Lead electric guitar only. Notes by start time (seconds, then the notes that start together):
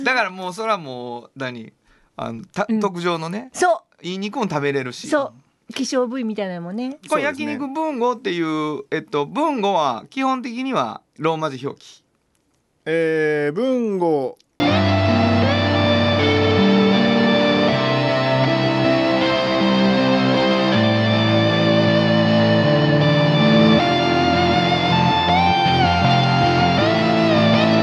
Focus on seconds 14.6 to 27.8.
Already playing: F5
14.67 E5
15.43 D5
16.19 A4
16.93 D5
17.69 E5
18.45 E5
19.21 C5
20.34 C5
20.72 D5
23.02 D5
23.80 F5
24.92 A5
25.29 G5
25.86 F5
26.05 F5
26.79 E5
27.37 D5
27.55 E5